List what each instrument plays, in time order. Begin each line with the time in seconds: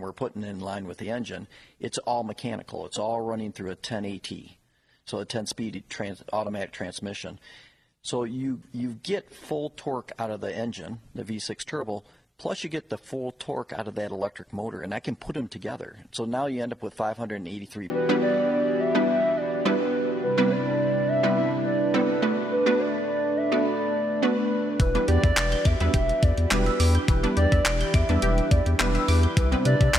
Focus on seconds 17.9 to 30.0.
Already playing: analog synth pad E3 B3 D4 F#4 G4
17.94 soft synth lead B4
18.09 synth pluck G3 B3 D4 E4 B4
18.23 soft synth lead D5
18.51 soft synth lead D5
18.80 soft synth lead E5
18.95 synth pluck G3 B3 D4 E4 B4
19.09 soft synth lead E5
19.37 soft synth lead D5
19.65 synth pluck G3 B3 D4 E4 B4, soft synth lead B4
20.23 analog synth pad C3 G3 E4 B4, soft synth lead B4
20.38 synth pluck G3 B3 C4 E4 B4
20.51 soft synth lead D5
21.08 soft synth lead E5
21.23 synth pluck G3 B3 C4 E4 B4
21.37 soft synth lead E5
21.66 soft synth lead D5
21.94 synth pluck G3 B3 C4 E4 A4, soft synth lead B4
22.22 synth pluck A3 B3 D4 F#4 B4, analog synth pad A3
22.52 soft synth lead B4
22.66 synth pluck A3 B3 D4 F#4 B4
22.80 soft synth lead D5
23.37 soft synth lead E5
23.52 synth pluck A3 B3 D4 F#4 D5
23.66 soft synth lead D5
24.22 synth pluck A3 B3 D4 F#4 B4, soft synth lead B4
24.80 sub bass E1, synth arpeggio sound E3, analog synth pad E3 F#4 G4, soft synth lead B4, kick, closed hi-hat
24.95 synth pluck G3 B3 D4 E4 B4, synth arpeggio sound D4, closed hi-hat
25.08 sub bass E2, synth arpeggio sound G4, soft synth lead D5, closed hi-hat
25.24 sub bass E2, synth arpeggio sound E5, kick, closed hi-hat
25.37 sub bass E1, synth arpeggio sound D6, clap, closed hi-hat
25.52 synth arpeggio sound G6, closed hi-hat
25.65 sub bass E2, soft synth lead E5, synth arpeggio sound D6, kick, closed hi-hat
25.80 sub bass E2, synth pluck G3 B3 D4 E4 B4, synth arpeggio sound E5, closed hi-hat
25.94 sub bass E1, synth arpeggio sound G4, soft synth lead E5, kick, closed hi-hat
26.09 closed hi-hat
26.23 sub bass E2, soft synth lead D5, kick, closed hi-hat
26.38 sub bass E2, closed hi-hat
26.51 sub bass E1, synth pluck G3 B3 D4 E4 B4, synth arpeggio sound G4, soft synth lead B4, clap, closed hi-hat
26.66 synth arpeggio sound E5, closed hi-hat
26.80 sub bass E2, synth arpeggio sound D6, open hi-hat
26.95 synth arpeggio sound G6, closed hi-hat
27.08 sub bass E1, synth arpeggio sound E3, analog synth pad E4, soft synth lead B4, kick, closed hi-hat
27.23 synth pluck G3 B3 D4 E4 B4, synth arpeggio sound D4, closed hi-hat
27.37 sub bass E2, synth arpeggio sound G4, soft synth lead D5, closed hi-hat
27.52 sub bass E2, synth arpeggio sound E5, kick, closed hi-hat
27.66 sub bass E1, synth arpeggio sound D6, clap, closed hi-hat
27.81 synth arpeggio sound G6, closed hi-hat
27.94 sub bass E2, soft synth lead E5, synth arpeggio sound D6, kick, closed hi-hat
28.09 sub bass E2, synth pluck G3 B3 D4 E4 B4, synth arpeggio sound E5, closed hi-hat
28.22 sub bass E1, synth arpeggio sound G4, soft synth lead E5, closed hi-hat
28.38 closed hi-hat
28.51 sub bass E2, soft synth lead D5, kick, closed hi-hat
28.66 sub bass E2, closed hi-hat
28.79 sub bass E1, synth pluck G3 B3 D4 E4 B4, synth arpeggio sound G4, soft synth lead B4, clap, closed hi-hat
28.95 synth arpeggio sound E5, closed hi-hat
29.08 sub bass E2, synth arpeggio sound D6, open hi-hat
29.23 synth arpeggio sound G6, closed hi-hat
29.37 sub bass C2, analog synth pad C3 G3 D4, synth arpeggio sound E3, soft synth lead B4, kick, closed hi-hat
29.52 synth pluck G3 B3 C4 E4 B4, synth arpeggio sound C4, closed hi-hat
29.65 sub bass C3, synth arpeggio sound B4, soft synth lead D5, closed hi-hat
29.81 sub bass C3, synth arpeggio sound E5, kick, closed hi-hat
29.94 sub bass C2, synth arpeggio sound C6, clap, closed hi-hat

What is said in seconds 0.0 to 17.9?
we're putting it in line with the engine. It's all mechanical. It's all running through a 10 AT. So a 10 speed trans, automatic transmission. So you, you get full torque out of the engine, the V6 turbo, plus you get the full torque out of that electric motor, and I can put them together. So now you end up with 583